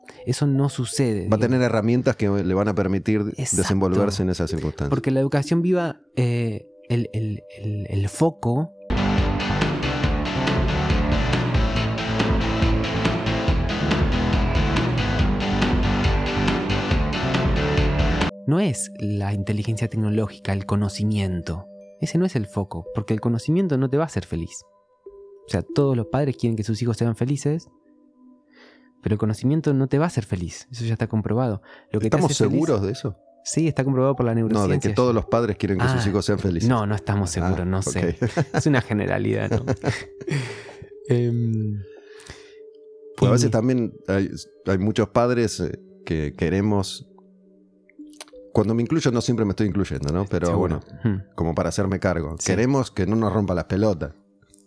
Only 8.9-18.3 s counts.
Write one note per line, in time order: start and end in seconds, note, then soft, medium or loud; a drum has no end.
8.90 9.40 G2 medium
8.90 9.81 B3 medium
8.96 9.13 G1 medium
8.96 9.25 D3 medium
8.96 9.38 G3 medium
8.96 9.26 G3 medium
8.96 9.25 B3 medium
8.96 9.25 D4 medium
8.96 closed hi-hat medium
9.17 9.35 G1 medium
9.17 10.04 D4 medium
9.17 kick medium
9.17 closed hi-hat medium
9.39 9.69 D3 medium
9.39 10.04 G3 medium
9.39 9.68 G3 medium
9.39 9.68 B3 medium
9.39 9.68 D4 medium
9.39 closed hi-hat medium
9.50 9.67 G1 medium
9.60 10.03 D3 medium
9.60 snare loud
9.60 closed hi-hat medium
9.82 9.91 C2 medium
9.82 10.05 D3 medium
9.82 10.05 G3 medium
9.82 10.04 B3 medium
9.82 10.05 B3 medium
9.82 10.04 D4 medium
9.82 closed hi-hat medium
10.04 10.21 D2 loud
10.04 11.12 D3 medium
10.04 kick medium
10.04 closed hi-hat medium
10.25 10.55 D3 medium
10.25 10.67 F#3 medium
10.25 10.54 F#3 medium
10.25 10.54 A3 medium
10.25 10.54 D4 medium
10.25 closed hi-hat medium
10.36 10.61 C3 medium
10.47 11.55 A3 medium
10.47 snare loud
10.47 closed hi-hat medium
10.58 kick medium
10.68 10.85 D2 medium
10.68 10.98 D3 medium
10.68 11.11 F#3 medium
10.68 10.97 F#3 medium
10.68 10.97 A3 medium
10.68 10.97 D4 medium
10.68 closed hi-hat medium
10.90 11.15 D2 medium
10.90 11.55 D4 medium
10.90 kick loud
10.90 closed hi-hat medium
11.12 11.41 D3 medium
11.12 11.55 F#3 medium
11.12 11.40 F#3 medium
11.12 11.40 A3 medium
11.12 11.40 D4 medium
11.12 kick medium
11.12 closed hi-hat medium
11.22 11.54 B1 medium
11.33 11.55 D3 medium
11.33 snare loud
11.33 closed hi-hat medium
11.54 11.63 A1 medium
11.54 11.76 A2 medium
11.54 11.84 E3 medium
11.54 11.83 A3 medium
11.54 11.83 C4 medium
11.54 11.83 E4 medium
11.54 kick medium
11.54 closed hi-hat medium
11.75 11.92 A1 medium
11.75 12.84 A2 medium
11.75 closed hi-hat medium
11.98 12.26 E3 medium
11.98 12.41 A3 medium
11.98 12.26 A3 medium
11.98 12.26 C4 medium
11.98 12.26 E4 medium
11.98 closed hi-hat medium
12.08 12.33 A1 medium
12.19 13.27 C4 medium
12.19 snare loud
12.19 closed hi-hat medium
12.30 kick medium
12.40 12.57 A1 medium
12.40 12.69 E3 medium
12.40 12.69 A3 medium
12.40 12.83 A3 medium
12.40 12.69 C4 medium
12.40 12.69 E4 medium
12.40 closed hi-hat medium
12.62 12.79 A1 medium
12.62 13.49 E4 medium
12.62 kick loud
12.62 closed hi-hat medium
12.84 13.12 E3 medium
12.84 13.49 A3 medium
12.84 13.12 A3 medium
12.84 13.12 C4 medium
12.84 13.12 E4 medium
12.84 closed hi-hat medium
12.94 13.11 A1 medium
13.05 13.48 E3 medium
13.05 snare loud
13.05 closed hi-hat medium
13.26 13.35 A1 medium
13.26 13.49 E3 medium
13.26 13.49 A3 medium
13.26 13.48 C4 medium
13.26 13.49 C4 medium
13.26 13.48 E4 medium
13.26 closed hi-hat medium
13.48 13.64 E1 medium
13.48 14.56 E3 medium
13.48 kick loud
13.48 closed hi-hat medium
13.69 13.98 E3 medium
13.69 14.13 G#3 medium
13.69 13.98 G#3 medium
13.69 13.98 B3 medium
13.69 13.98 E4 medium
13.69 closed hi-hat medium
13.80 14.05 D2 medium
13.91 14.98 B3 medium
13.91 snare medium
13.91 closed hi-hat medium
14.02 kick medium
14.12 14.29 E1 medium
14.12 14.41 E3 medium
14.12 14.41 G#3 medium
14.12 14.56 G#3 medium
14.12 14.41 B3 medium
14.12 14.41 E4 medium
14.12 closed hi-hat medium
14.33 14.50 E1 medium
14.33 15.21 E4 medium
14.33 kick medium
14.33 closed hi-hat medium
14.55 14.75 D2 medium
14.55 14.85 E3 medium
14.55 14.84 G#3 medium
14.55 15.21 G#3 medium
14.55 14.84 B3 medium
14.55 14.84 E4 medium
14.55 kick medium
14.55 closed hi-hat medium
14.76 14.96 B1 medium
14.76 15.20 E3 medium
14.76 snare medium
14.76 closed hi-hat medium
14.98 15.18 G#1 medium
14.98 15.21 E3 medium
14.98 15.21 G#3 medium
14.98 15.20 B3 medium
14.98 15.21 B3 medium
14.98 15.20 E4 medium
14.98 closed hi-hat soft
15.19 15.36 G1 medium
15.19 16.28 G2 medium
15.19 kick loud
15.19 closed hi-hat medium
15.40 15.70 D3 medium
15.40 15.70 G3 medium
15.40 15.84 G3 medium
15.40 15.70 B3 medium
15.40 15.70 D4 medium
15.40 closed hi-hat medium
15.51 15.77 G1 medium
15.62 16.68 B3 medium
15.62 snare loud
15.62 closed hi-hat medium
15.73 kick medium
15.83 16.00 G1 medium
15.83 16.13 D3 medium
15.83 16.25 G3 medium
15.83 16.13 G3 medium
15.83 16.13 B3 medium
15.83 16.13 D4 medium
15.83 closed hi-hat medium
16.04 16.22 G1 medium
16.04 16.91 D4 medium
16.04 kick loud
16.04 closed hi-hat medium
16.26 16.56 D3 medium
16.26 16.91 G3 medium
16.26 16.56 G3 medium
16.26 16.56 B3 medium
16.26 16.55 D4 medium
16.26 closed hi-hat medium
16.37 16.54 G1 medium
16.48 16.90 D3 medium
16.48 snare medium
16.48 closed hi-hat medium
16.70 16.78 G1 medium
16.70 16.93 D3 medium
16.70 16.93 G3 medium
16.70 16.92 B3 medium
16.70 16.93 B3 medium
16.70 16.92 D4 medium
16.70 closed hi-hat medium
16.91 17.08 D2 medium
16.91 17.99 D3 medium
16.91 kick loud
16.91 closed hi-hat medium
17.12 17.43 D3 medium
17.12 17.55 F#3 medium
17.12 17.42 F#3 medium
17.12 17.42 A3 medium
17.12 17.42 D4 medium
17.12 closed hi-hat medium
17.23 17.48 C3 medium
17.34 18.29 A3 medium
17.34 snare loud
17.34 closed hi-hat medium
17.45 kick medium
17.56 17.72 D2 medium
17.56 17.85 D3 medium
17.56 17.99 F#3 medium
17.56 17.85 F#3 medium
17.56 17.85 A3 medium
17.56 17.85 D4 medium
17.56 closed hi-hat medium
17.77 18.02 D2 medium
17.77 18.29 D4 medium
17.77 kick loud
17.77 closed hi-hat medium
17.99 18.28 D3 medium
17.99 18.27 F#3 medium
17.99 18.29 F#3 medium
17.99 18.27 A3 medium
17.99 18.27 D4 medium
17.99 kick medium
17.99 closed hi-hat medium
18.10 18.29 E2 medium
18.20 18.29 D3 medium
18.20 snare loud
18.20 closed hi-hat medium